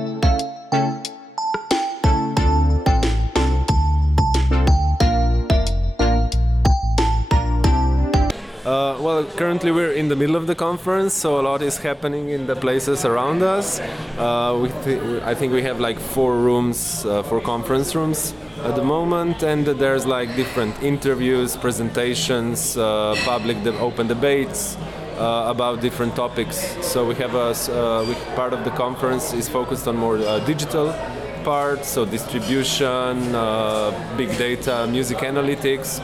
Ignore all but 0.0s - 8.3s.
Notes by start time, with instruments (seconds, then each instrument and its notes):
Already playing: synth stab C#3 A3 C#4 E4 A4
0.22 synth stab C#3 A3 C#4 E4 A4, synth bell F5, kick
0.39 closed hi-hat
0.72 synth stab C#3 A3 C#4 E4 A4, synth bell G5
1.05 closed hi-hat
1.38 synth bell A5
1.54 cross-stick
1.71 synth bell G5, snare, closed hi-hat
2.04 synth stab C#3 A3 C#4 E4 A4, synth bell A5, kick
2.36 sub bass D2, synth stab C4 D4 F4 A4, synth bell A5, kick, closed hi-hat
2.86 sub bass A1, synth stab C4 D4 F4 A4, synth bell G5, kick
3.03 snare, closed hi-hat
3.35 sub bass C2, synth stab C4 D4 F4 A4, synth bell A5, snare
3.68 sub bass D2, synth bell A5, kick, closed hi-hat
4.18 sub bass C2, synth bell A5, kick
4.34 snare, closed hi-hat
4.51 synth stab C4 D4 F4 A4
4.67 sub bass D2, synth bell G5, kick
5.00 sub bass A#1, synth stab A#3 D4 F4 A#4, synth bell F5, kick, closed hi-hat
5.50 sub bass F1, synth stab A#3 D4 F4 A#4, synth bell E5, kick
5.67 closed hi-hat
5.99 sub bass A1, synth stab A#3 D4 F4 A#4, synth bell F5
6.32 sub bass A#1, closed hi-hat
6.65 synth bell G5, kick
6.82 sub bass A1
6.98 synth bell A5, snare, closed hi-hat
7.31 sub bass A#1, synth stab A#3 D4 F4 A#4, synth bell A#5, kick
7.64 sub bass C2, synth stab C4 D4 E4 G4, synth bell A5, kick, closed hi-hat, swell
8.13 sub bass G1, synth stab C4 D4 E4 G4, synth bell G5, kick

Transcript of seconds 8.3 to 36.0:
Uh, well, currently we're in the middle of the conference, so a lot is happening in the places around us. Uh, th- I think we have like four rooms, uh, four conference rooms at the moment, and there's like different interviews, presentations, uh, public de- open debates. Uh, about different topics. So we have a uh, we, part of the conference is focused on more digital part, so distribution, uh, big data, music analytics.